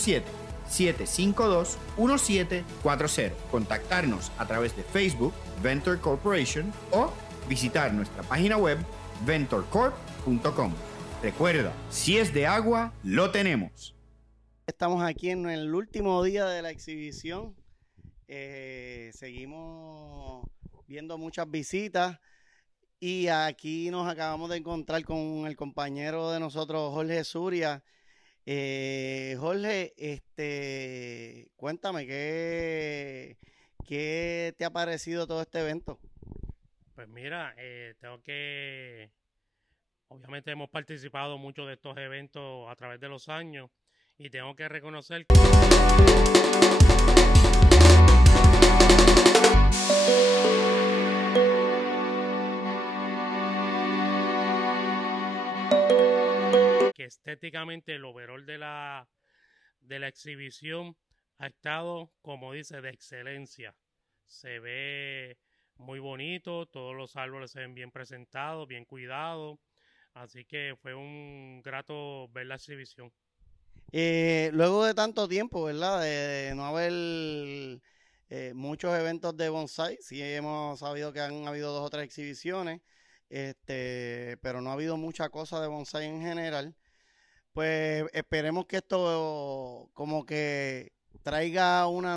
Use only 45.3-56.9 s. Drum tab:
RD |x---x---x---x---x---x-x---x-x---|x---x---x-------x---x-xxx---x---|x---x---x---x-x-x-x-x-x-x-x-----|--------------------------------|
HH |--------------------------------|------------o-------------------|--------------------------------|--------------------------------|
SD |--o---o-o-------o-o---o-o---o-o-|--o---o-o-----o-----o-ooo---o---|--o---o-o---o-o-o-o-o-o-o-o-----|--------------------------------|
BD |o---o---------o-----------------|o-----------o-----o-------------|o---o---------------------------|--------------------------------|

RD |--------------------------------|--------------------------------|--------------------------------|--------------------------------|
HH |--------------------------------|--------------------------------|--------------------------------|--------------------------------|
SD |--------------------------------|--------------------------------|--------------------------------|--------------------------------|
BD |--------------------------------|--------------------------------|--------------------------------|--------------------------------|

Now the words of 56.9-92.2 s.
que estéticamente el overall de la, de la exhibición ha estado, como dice, de excelencia. Se ve muy bonito, todos los árboles se ven bien presentados, bien cuidados, así que fue un grato ver la exhibición. Eh, luego de tanto tiempo, ¿verdad? De, de no haber eh, muchos eventos de bonsai, sí hemos sabido que han habido dos o tres exhibiciones, este, pero no ha habido mucha cosa de bonsai en general. Pues esperemos que esto como que traiga una